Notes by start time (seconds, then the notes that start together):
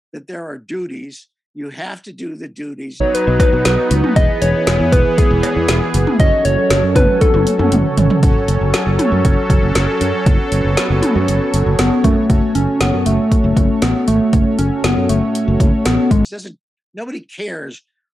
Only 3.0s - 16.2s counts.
Already playing: F#3 B3 D#4 F#4 B4 C#5
3.14 B4, closed hi-hat
3.27 B1
3.40 B4, kick, closed hi-hat, cowbell
3.53 B2
3.65 B1, snare, closed hi-hat
3.91 C#2, closed hi-hat
4.04 mid tom
4.16 E1 E3 E4 G#4 B4 D#5, kick, closed hi-hat
4.42 E1 C#5, closed hi-hat
4.67 E1, snare, closed hi-hat
4.80 E2
4.92 E1 B4, kick, closed hi-hat
5.18 G#4, kick, closed hi-hat
5.31 E1
5.43 closed hi-hat, cowbell
5.56 E2
5.68 E1, snare, closed hi-hat
5.94 F#1, closed hi-hat
6.07 mid tom
6.20 F#1 F#3 C#4 F#4 A4 C#5 D#5, kick, closed hi-hat
6.45 F#1 C#5, closed hi-hat
6.70 F#1, snare, closed hi-hat
6.83 F#2
6.96 F#1 B4, kick, closed hi-hat, mid tom
7.21 A4, kick, closed hi-hat, high tom
7.34 F#1, high tom
7.47 closed hi-hat
7.59 F#2, mid tom
7.72 F#1, closed hi-hat, mid tom
7.97 G#1, closed hi-hat, floor tom
8.10 floor tom
8.23 F#1 F#3 C#4 F#4 A4 C#5, kick, closed hi-hat
8.48 F#1, closed hi-hat
8.61 F#1
8.74 snare, closed hi-hat
8.86 F#1
8.99 closed hi-hat, mid tom
9.12 F#2
9.25 F#1, kick, closed hi-hat
9.50 F#1, kick, closed hi-hat
9.63 F#1
9.75 F#1, snare, closed hi-hat
10.01 F#2, closed hi-hat
10.26 F#1 B3, kick, closed hi-hat
10.52 F#1, closed hi-hat
10.64 F#1
10.77 snare, closed hi-hat
10.90 F#1
11.02 closed hi-hat, mid tom
11.15 F#2
11.28 F#1, closed hi-hat
11.54 F#1, closed hi-hat
11.66 F#1
11.79 F#1 B3, snare, closed hi-hat
12.04 F#2 A3, kick, closed hi-hat
12.30 F#1 C#4 F#4 A4 C#5, kick, closed hi-hat
12.55 F#1 C#4, closed hi-hat
12.81 F#1 B3, snare, closed hi-hat
12.93 F#2
13.06 F#1 A3, closed hi-hat
13.32 kick, closed hi-hat
13.44 F#1
13.57 F#1, kick, closed hi-hat
13.82 A1 B3, snare, closed hi-hat
14.08 G#1 A3, closed hi-hat
14.33 F#1, kick, closed hi-hat
14.58 F#1 C#4, closed hi-hat
14.84 F#1 B3, snare, closed hi-hat
14.97 F#2
15.09 F#1 A3, closed hi-hat
15.35 closed hi-hat
15.48 F#1
15.60 F#1, kick, closed hi-hat
15.85 A1 B3, snare, closed hi-hat
16.11 G#1 G#3, kick, closed hi-hat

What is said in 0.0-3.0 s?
that there are duties. You have to do the duties.